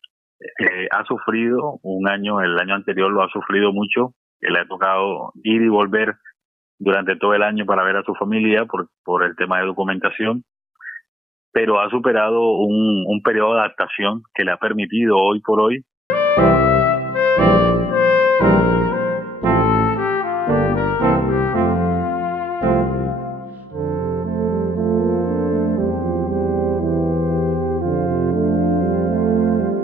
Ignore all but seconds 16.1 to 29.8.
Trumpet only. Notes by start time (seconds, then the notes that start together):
16.13 D5
16.38 E5
17.14 C5
17.39 D5
17.91 C5
18.41 A#4
18.93 C5
19.44 A4
19.97 G4
20.23 F4
20.50 G4
20.75 A#4
21.03 A4
21.29 G4
21.55 F4
23.72 C5
24.24 C5
24.76 C5
25.78 C5
26.30 C5
26.81 C5
27.81 C5
28.32 C5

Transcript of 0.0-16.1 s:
Eh, ha sufrido un año, el año anterior lo ha sufrido mucho, que le ha tocado ir y volver durante todo el año para ver a su familia por, por el tema de documentación, pero ha superado un, un periodo de adaptación que le ha permitido hoy por hoy